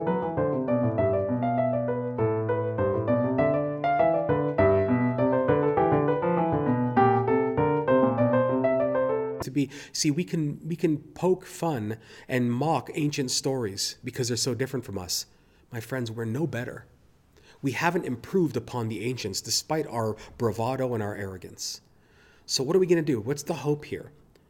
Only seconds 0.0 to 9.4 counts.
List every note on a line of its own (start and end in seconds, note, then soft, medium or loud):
0.06 0.21 F#3 medium
0.06 0.26 B4 medium
0.22 0.37 E3 medium
0.37 0.52 D3 medium
0.37 0.56 C5 medium
0.53 0.67 C3 medium
0.68 0.82 B2 medium
0.68 0.87 D5 medium
0.83 0.97 A2 medium
0.98 1.17 G2 medium
0.98 1.13 E5 medium
1.13 1.32 D5 medium
1.29 2.16 B2 medium
1.43 1.57 F5 medium
1.58 1.72 E5 medium
1.73 1.88 D5 medium
1.88 2.07 B4 medium
2.18 2.76 A2 medium
2.18 2.37 A4 medium
2.49 2.67 B4 medium
2.78 2.93 G2 medium
2.78 2.97 C5 medium
2.93 3.08 A2 medium
3.08 3.23 B2 medium
3.08 3.26 D5 medium
3.24 3.38 C3 medium
3.38 3.97 D3 medium
3.38 3.53 E5 medium
3.54 3.72 D5 medium
3.84 3.98 F5 medium
3.99 4.18 E3 medium
3.99 4.13 E5 medium
4.14 4.28 D5 medium
4.29 4.47 D3 medium
4.29 4.47 B4 medium
4.58 4.77 G2 medium
4.58 5.16 E5 medium
4.88 5.07 B2 medium
5.18 5.37 C3 medium
5.18 5.33 D5 medium
5.33 5.47 C5 medium
5.48 5.67 D3 medium
5.48 5.62 B4 medium
5.63 5.77 A4 medium
5.77 5.92 E3 medium
5.77 5.96 G4 medium
5.92 6.10 D3 medium
6.08 6.95 B4 medium
6.22 6.37 F3 medium
6.37 6.52 E3 medium
6.52 6.67 D3 medium
6.66 6.85 B2 medium
6.97 7.15 A#2 medium
6.97 7.16 G4 medium
7.27 7.46 C3 medium
7.27 7.46 A4 medium
7.57 7.76 D3 medium
7.57 7.76 A#4 medium
7.88 8.02 C3 medium
7.88 8.06 C5 medium
8.03 8.17 A#2 medium
8.18 8.37 B2 medium
8.18 8.33 D5 medium
8.33 8.52 C5 medium
8.49 9.37 C3 medium
8.64 8.79 E5 medium
8.80 8.94 D5 medium
8.95 9.09 C5 medium
9.09 9.28 A4 medium